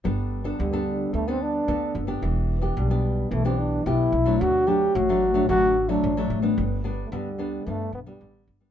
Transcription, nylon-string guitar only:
\new Staff \with { instrumentName = "Nylon-string guitar" } { \time 4/4 \key g \major \tempo 4 = 110 << { <b d' a'>8. <b d' a'>8 <b d' a'>4 <b d' a'>8. <b d' a'>8. <b d' g'>16~ | <b d' g'>8. <b d' g'>8 <b d' g'>4 <b d' g'>8. <b d' g'>8 r16 <fis a d'>16~ | <fis a d'>8 <fis a d'>8 r16 <fis a d'>8 <fis a d'>16 <fis a d'>8 r16 <fis a d'>8 <fis a d'>8 <g b d'>16~ | <g b d'>8 <g b d'>8 <g b d'>16 r16 <g b d'>8 <g b d'>8 r16 <g b d'>4 <g b d'>16 | } \\ { g4 d4 g4 d4 | e4 b,4 e4 b,4 | d4 a,4 d4 a,4 | g,4 d4 g,4 d4 | } >> }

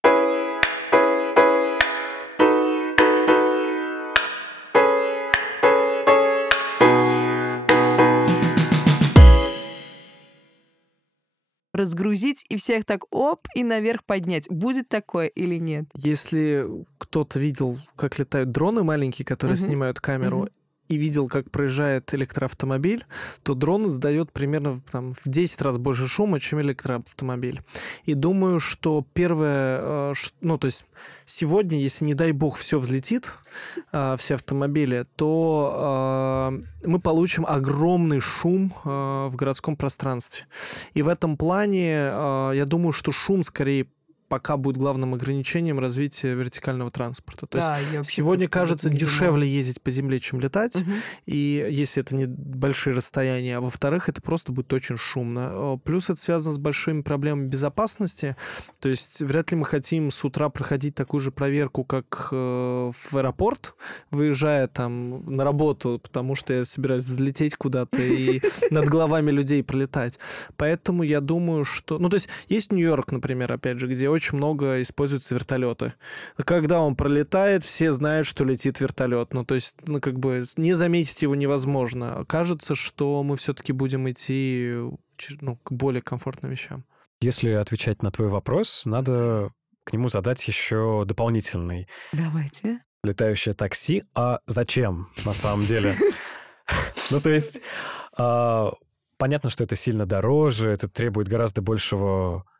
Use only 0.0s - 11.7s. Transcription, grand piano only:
\new Staff \with { instrumentName = "Grand piano" } { \time 4/4 \key cis \minor \tempo 4 = 102 <cis' e' gis' b'>4~ <cis' e' gis' b'>16 r16 <cis' e' gis' b'>8 r16 <cis' e' gis' b'>4. r16 | <dis' fis' a' b'>8. r16 <dis' fis' a' b'>8 <dis' fis' a' b'>4. r4 | <cis' gis' a' b'>4~ <cis' gis' a' b'>16 r16 <cis' gis' a' b'>8 r16 <cis' gis' a' cis''>4~ <cis' gis' a' cis''>16 <b, dis' fis' gis' b'>8~ | <b, dis' fis' gis' b'>8. r16 <b, dis' fis' gis' b'>8 <b, dis' fis' gis' b'>4. r8 <cis' e' gis' b'>8 |
r1 | }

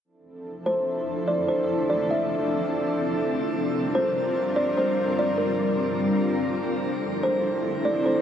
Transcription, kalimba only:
\new Staff \with { instrumentName = "Kalimba" } { \time 4/4 \key d \minor \tempo 4 = 146 r4. c''8 r4 d''8 c''8 | r8 d''8 e''4 r2 | r4. c''8 r4 d''8 c''8 | r8 d''8 bes'4 r2 |
r4. c''8 r4 d''8 c''8 | }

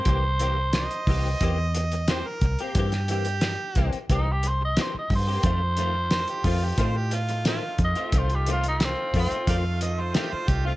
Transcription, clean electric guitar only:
\new Staff \with { instrumentName = "Clean electric guitar" } { \time 4/4 \key f \major \tempo 4 = 89 <e bes c' g'>16 r16 <e bes c' g'>16 r8. <e bes c' g'>16 r16 <e bes c' g'>16 r8. <e bes c' g'>16 r8 <bes c' g'>16 | <e bes c' g'>16 r16 <e bes c' g'>16 r8. <e bes c' g'>16 r16 <e bes c' g'>16 r8. <e bes c' g'>16 r8 <bes c' g'>16 | <ees a c' f'>16 r16 <ees a c' f'>16 r8. <ees a c' f'>16 r16 <ees a c' f'>16 r8. <ees a c' f'>16 r8 <a c' f'>16 | <ees a c' f'>16 r16 <ees a c' f'>16 r8. <ees a c' f'>16 r16 <ees a c' f'>16 r8. <ees a c' f'>16 r8 <a c' f'>16 | }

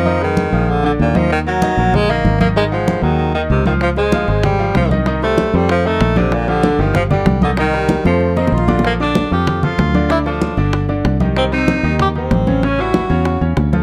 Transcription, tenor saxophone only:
\new Staff \with { instrumentName = "Tenor saxophone" } { \clef bass \time 4/4 \key bes \major \tempo 4 = 191 f8 ees4. d8 d8 bes,8 f8 | ees8 ges4. aes8 bes4 bes8 | aes8 f4 ees4 ees8 c8 ees8 | f8 aes4. g4 f8 r8 |
r8 a4 g8 f8 a4 c8 | bes,8 d4 ees8 f8 g4 d8 | ees4. f4. r4 | bes8 d'4 g'4 f'4. |
e'8 d'2 r4. | c'8 ees'4. g'8 c'4. | cis'8 ges'2 r4. | }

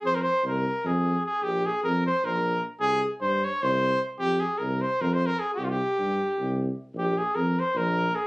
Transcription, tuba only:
\new Staff \with { instrumentName = "Tuba" } { \clef bass \time 7/8 \tempo 4 = 152 f,4 c,4 f,4. | bes,,4 f,4 bes,,4. | c,4 g,4 c,4. | f,4 c,4 f,4. |
c,4 g,4 c,4. | bes,,4 f,4 bes,,4. | }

